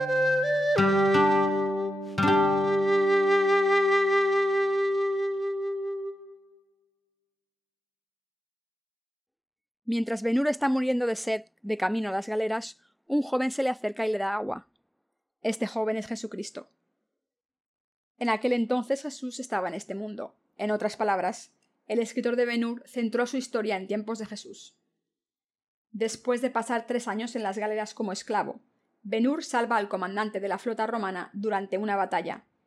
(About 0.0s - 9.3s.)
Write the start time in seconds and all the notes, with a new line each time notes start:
Already playing: D3
0.07 C5
0.43 D5
0.76 G3 G4
1.14 D4
2.18 G3
2.23 D4 G4
2.28 G4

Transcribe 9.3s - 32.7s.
Mientras Benur está muriendo de sed de camino a las galeras, un joven se le acerca y le da agua. Este joven es Jesucristo. En aquel entonces Jesús estaba en este mundo. En otras palabras, el escritor de Benur centró su historia en tiempos de Jesús. Después de pasar tres años en las galeras como esclavo, Benur salva al comandante de la flota romana durante una batalla,